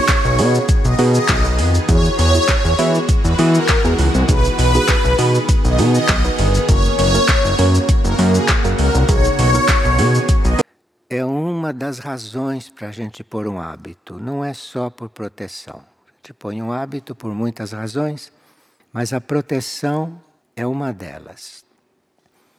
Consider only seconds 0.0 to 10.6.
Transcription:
Already playing: D#3 B3 D#4 F#4 G#4 C#5
0.08 kick, snare, clap, closed hi-hat, shaker
0.25 B1, shaker
0.38 B2 B3 D#4 F#4 G#4, open hi-hat, shaker
0.55 shaker
0.69 kick, closed hi-hat, shaker
0.85 B1, shaker
0.98 B2 B3 D#4 F#4 G#4, open hi-hat, shaker
1.15 shaker
1.29 B1, kick, snare, clap, closed hi-hat, shaker
1.44 B3 D#4 F#4 B4, shaker
1.59 F2, open hi-hat, shaker
1.75 shaker
1.88 E2 E3 G#3 B3 E4 F#4 G#4, kick, closed hi-hat, shaker
2.05 shaker
2.19 E2 C#5, open hi-hat, shaker
2.34 B3 E4 F#4 G#4, shaker
2.48 kick, snare, clap, closed hi-hat, shaker
2.65 E2, shaker
2.78 E3 B3 E4 F#4 G#4, open hi-hat, shaker
2.95 shaker
3.09 kick, closed hi-hat, shaker
3.25 E2, shaker
3.38 E3 B3 E4 F#4 G#4, open hi-hat, shaker
3.55 shaker
3.69 kick, snare, clap, closed hi-hat, shaker
3.84 E2 B3 E4 F#4 G#4, shaker
3.99 C#2, open hi-hat, shaker
4.14 C2, shaker
4.28 B1 D#3 B3 D#4 F#4 G#4, kick, closed hi-hat, shaker
4.45 shaker
4.59 B1 B4, open hi-hat, shaker
4.74 B3 D#4 F#4 G#4, shaker
4.88 kick, snare, clap, closed hi-hat, shaker
5.04 B1, shaker
5.18 B2 B3 D#4 F#4 G#4, open hi-hat, shaker
5.35 shaker
5.49 kick, closed hi-hat, shaker
5.64 B1, shaker
5.78 B2 B3 D#4 F#4 G#4, open hi-hat, shaker
5.95 shaker
6.09 B1, kick, snare, clap, closed hi-hat, shaker
6.24 B3 D#4 F#4 B4, shaker
6.38 G1, open hi-hat, shaker
6.54 shaker
6.68 F#1 C#3 A#3 C#4 F#4 A#4, kick, closed hi-hat, shaker
6.85 shaker
6.99 F#1 C#5, open hi-hat, shaker
7.14 A#3 C#4 F#4 A#4, shaker
7.28 kick, snare, clap, closed hi-hat, shaker
7.44 F#1, shaker
7.58 F#2 A#3 C#4 F#4 A#4, open hi-hat, shaker
7.75 shaker
7.89 kick, closed hi-hat, shaker
8.04 F#1, shaker
8.18 F#2 A#3 C#4 F#4 A#4, open hi-hat, shaker
8.35 shaker
8.49 kick, snare, clap, closed hi-hat, shaker
8.64 F#1 A#3 C#4 F#4 A#4, shaker
8.79 C#2, open hi-hat, shaker
8.95 C2, shaker
9.08 B1 D#3 B3 D#4 F#4 G#4, kick, closed hi-hat, shaker
9.25 shaker
9.39 B1 C#5, open hi-hat, shaker
9.54 B3 D#4 F#4 A#4, shaker
9.68 kick, snare, clap, closed hi-hat, shaker
9.85 B1, shaker
9.98 B2 B3 D#4 F#4 G#4, open hi-hat, shaker
10.15 shaker
10.29 kick, closed hi-hat, shaker
10.45 B1, shaker
10.58 B3

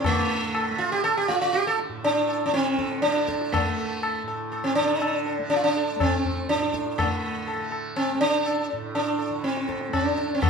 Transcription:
Already playing: A2 D3 A3
0.04 A3, tabla na, tabla ge
0.13 D3
0.30 A4
0.55 A4, tabla na
0.71 A3
0.78 F4
0.92 G4
1.04 A4, tabla na
1.17 G4
1.28 A3 F4
1.42 F4
1.53 G4, tabla te
1.67 A4
1.79 tabla te
1.89 A2
2.04 D4, tabla tin
2.29 tabla na
2.46 D3 D4
2.54 C4, tabla te
2.66 tabla te
2.79 A4, tabla ke
2.92 tabla te
3.02 D4, tabla te
3.06 A3
3.17 tabla te
3.28 A4, tabla ke
3.41 tabla te
3.52 A3, tabla na, tabla ge
3.65 A3
3.76 A4
4.02 A4, tabla na
4.23 A2
4.28 A4, tabla na
4.52 A4, tabla na
4.64 C4
4.75 D4, tabla na
4.80 D3
5.02 A4, tabla na
5.26 A4
5.39 A3
5.50 D4 A4, tabla tin
5.56 F4
5.64 D4
5.77 A4
5.96 A3
6.00 C4 A4, tabla na, tabla ge
6.25 tabla ge
6.49 D4 A4, tabla te
6.54 A2
6.62 tabla te
6.74 tabla ke
6.86 tabla te
6.98 D3 A3, tabla na, tabla ge
7.47 A4, tabla na
7.56 A3
7.71 A4, tabla na
7.96 C4, tabla na
8.14 A3
8.21 D4
8.46 tabla na
8.70 A2 A4
8.95 D4, tabla tin
9.19 A4
9.30 D3
9.44 C4, tabla te
9.57 tabla te
9.68 A4, tabla ke
9.81 tabla te
9.89 A3
9.93 D4, tabla na, tabla ge
10.17 A4, tabla te
10.35 C4
10.42 A3, tabla na, tabla ge

